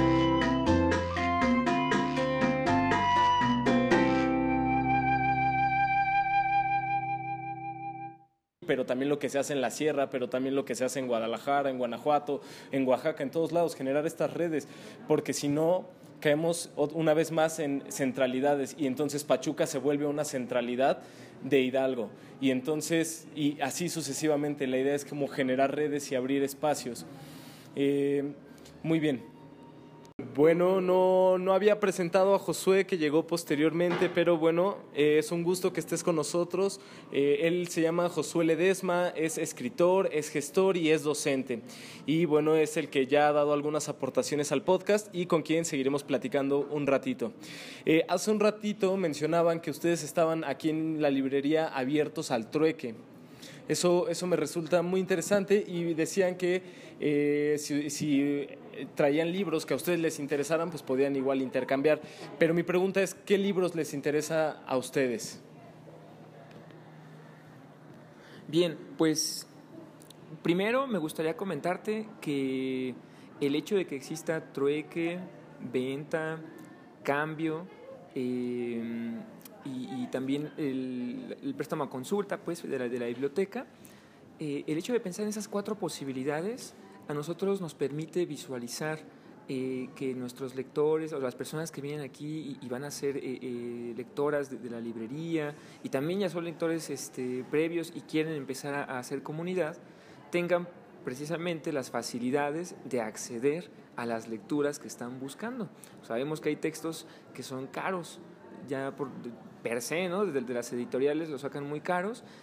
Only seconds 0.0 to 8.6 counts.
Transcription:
Already playing: upright bass C2, nylon-string guitar C3 E3 A3 C4 E4, cuban tres C4, flute B5
0.16 high conga, maracas
0.40 nylon-string guitar E3 A3 C4 E4, cuban tres E4, cowbell, high conga, short guiro, claves, maracas
0.66 upright bass F2, nylon-string guitar E3 A3 C4 E4, cuban tres C5, flute A5, high conga, short guiro, maracas
0.91 flute B5, muted nylon-string guitar stroke, cowbell, high conga, long guiro, maracas
1.10 flute D6
1.16 nylon-string guitar A3 C4 F4, cuban tres F4, flute C6, high conga, claves, maracas
1.41 upright bass D2, cuban tres C5, cowbell, high conga, short guiro, maracas
1.66 nylon-string guitar A3 C4 F4, cuban tres F4, flute B5, cowbell, short guiro, maracas
1.91 nylon-string guitar D3 A3 C4 F4, cowbell, high conga, long guiro, claves, maracas
2.16 cuban tres C4, high conga, maracas
2.40 nylon-string guitar D3 A3 C4 F4, cowbell, high conga, short guiro, maracas
2.65 upright bass G1, nylon-string guitar A3 C4 F4, cuban tres F4, flute A5, cowbell, short guiro, maracas
2.91 flute B5, muted nylon-string guitar stroke, cowbell, high conga, low conga, long guiro, claves, maracas
3.16 nylon-string guitar B3 F4, cuban tres D4, high conga, maracas
3.41 upright bass C2, cowbell, high conga, short guiro, claves, maracas
3.66 nylon-string guitar B3 F4, cuban tres C4, cowbell, high bongo, high conga, short guiro, maracas
3.90 upright bass C2, nylon-string guitar C3 E3 A3 C4, cuban tres C4 G4 A4, flute G5, low bongo, low conga, long guiro, claves, maracas
3.94 nylon-string guitar E4

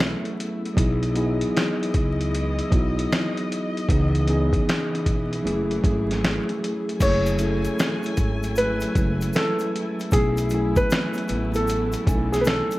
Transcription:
Already playing: upright bass B1, tine electric piano F#3 A3 C#4 E4 A4 B4, string section A3 B3 E4, felt piano E5
0.00 finger snap, snare, closed hi-hat
0.25 closed hi-hat
0.40 closed hi-hat
0.65 closed hi-hat
0.74 upright bass B1, string section E3 G#3 D#5, tine electric piano F#3 B3 D#4 E4, kick, closed hi-hat
0.79 tine electric piano G#4
1.03 closed hi-hat
1.14 tine electric piano F#3 B3 D#4 E4, closed hi-hat
1.18 tine electric piano G#4
1.41 closed hi-hat
1.57 finger snap, snare, closed hi-hat
1.83 closed hi-hat
1.94 upright bass C#2, kick, closed hi-hat
2.21 closed hi-hat
2.35 closed hi-hat
2.59 closed hi-hat
2.70 upright bass B1, tine electric piano F#3 B3 D#4 E4, kick, closed hi-hat
2.74 tine electric piano F#4
2.99 closed hi-hat
3.12 finger snap, snare, closed hi-hat
3.37 closed hi-hat
3.52 closed hi-hat
3.77 closed hi-hat
3.88 upright bass C#2, string section C#3 E3 B3, tine electric piano E3 B3 C#4 D#4 G#4, kick, closed hi-hat
4.15 closed hi-hat
4.26 tine electric piano E3 B3 C#4 D#4, closed hi-hat
4.30 tine electric piano G#4
4.53 kick, closed hi-hat
4.69 finger snap, snare, closed hi-hat
4.95 closed hi-hat
5.06 upright bass B1, kick, closed hi-hat
5.33 closed hi-hat
5.43 upright bass F#1, tine electric piano F#3 A3 C#4 E4 G#4, string section F#3 A3 G#4
5.47 closed hi-hat
5.71 closed hi-hat
5.81 upright bass G#1, tine electric piano F#3 A3 C#4 E4, kick, closed hi-hat
5.85 tine electric piano G#4
6.11 snare, closed hi-hat
6.24 finger snap, snare, closed hi-hat
6.49 closed hi-hat
6.64 closed hi-hat
6.89 closed hi-hat
6.99 upright bass F#1, tine electric piano F#3 A3 C#4 E4, string section F#3 A3 E4 G#5, felt piano C#5, kick, closed hi-hat, crash, shaker
7.03 tine electric piano G#4
7.26 closed hi-hat, shaker
7.37 tine electric piano F#3 A3 C#4 E4, closed hi-hat, shaker
7.41 tine electric piano A4
7.65 closed hi-hat, shaker
7.79 finger snap, snare, closed hi-hat, shaker
8.03 closed hi-hat, shaker
8.17 upright bass G#1, kick, closed hi-hat, shaker
8.43 closed hi-hat, shaker
8.56 felt piano B4, closed hi-hat, shaker
8.80 closed hi-hat, shaker
8.94 upright bass F#1, tine electric piano F#3 G#3 C#4 E4, kick, closed hi-hat, shaker
8.99 tine electric piano A3 B4
9.21 closed hi-hat, shaker
9.33 felt piano A4, finger snap, snare, closed hi-hat, shaker
9.59 closed hi-hat, shaker
9.76 closed hi-hat
9.99 closed hi-hat, shaker
10.11 upright bass B1, tine electric piano F#3 A3 C#4 E4, string section A3 B3, felt piano G#4, kick, closed hi-hat, shaker
10.16 tine electric piano G#4
10.37 closed hi-hat, shaker
10.50 tine electric piano F#3 A3 C#4 E4, closed hi-hat, shaker
10.55 tine electric piano G#5
10.76 felt piano B4, kick, closed hi-hat, shaker
10.90 finger snap, snare, closed hi-hat, shaker
11.14 shaker
11.18 closed hi-hat
11.28 upright bass A1, closed hi-hat, shaker
11.54 felt piano A4, closed hi-hat, shaker
11.68 closed hi-hat, shaker
11.92 closed hi-hat, shaker
12.05 upright bass B1, tine electric piano F#3 A3 C#4 D#4, kick, closed hi-hat, shaker
12.09 tine electric piano G#5
12.14 tine electric piano E4
12.32 felt piano G#4, snare, closed hi-hat, shaker
12.41 felt piano B4, shaker
12.46 felt piano A4, finger snap, snare, closed hi-hat
12.71 closed hi-hat, shaker

